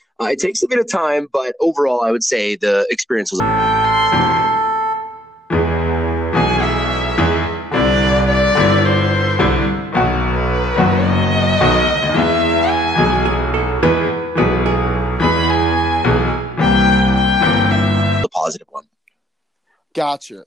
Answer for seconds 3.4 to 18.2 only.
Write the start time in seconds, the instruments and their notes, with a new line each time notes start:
Already playing: grand piano A1 A2 E3 A3 C4 G4, double bass A1, bandoneon A4
3.57 violin G5
3.84 violin C6
4.12 grand piano E1 E2 E3 A3 C4 G4, double bass E1
5.50 double bass E2, grand piano E2 E3 G#3 B3
5.54 grand piano G#4
6.33 grand piano B1 B2 E3 G#3 B3 G#4, double bass B1, violin G#5
6.63 violin E5
7.18 grand piano E2 E3 G#3 B3 G#4, double bass E2
7.71 double bass C2, grand piano C2 C3 D3 G3 C4, violin D5
7.76 grand piano E4
8.29 violin D5
8.55 double bass G1, grand piano G1 G2 D3 G3 C4
8.60 grand piano E4
8.85 violin C5
9.39 double bass C2, grand piano C2 C3 D3 G3 C4 E4
9.92 grand piano B1 B2 D#3 F#3 B3, double bass B1
9.97 grand piano F#4
10.25 violin B4
10.76 grand piano F#1 F#2 D#3 F#3 B3, double bass F#1
10.80 grand piano F#4
11.06 violin D#5
11.60 double bass B1, grand piano B1 B2 D#3 F#3 B3 F#4
11.88 double bass D2
11.96 grand piano C#2
12.02 grand piano D2
12.09 grand piano D#2
12.14 double bass E2, grand piano E2 E3 G#3 B3 G#4, violin E5
12.70 violin G#5
12.96 double bass B1, grand piano B1 B2 E3 G#3 B3
13.00 grand piano G#4
13.26 hollow-body jazz guitar G#4
13.54 hollow-body jazz guitar A4
13.82 double bass E2, grand piano E2 E3 G#3 B3 G#4, hollow-body jazz guitar B4
14.35 grand piano B1 B2 E3 G#3 B3, double bass B1, hollow-body jazz guitar B4
14.39 grand piano G#4
14.66 hollow-body jazz guitar G#4
15.20 double bass E2, grand piano E2 E3 G#3 B3 G#4, violin B5
15.49 violin G#5
16.04 grand piano B1 B2 E3 G#3 B3 G#4, double bass B1
16.57 grand piano C2 C3 E3 A#3 C4 G4, double bass C2
16.61 violin G5
17.16 violin G5
17.40 double bass G1, grand piano G1 G2 E3 A#3 C4 G4
17.71 violin E5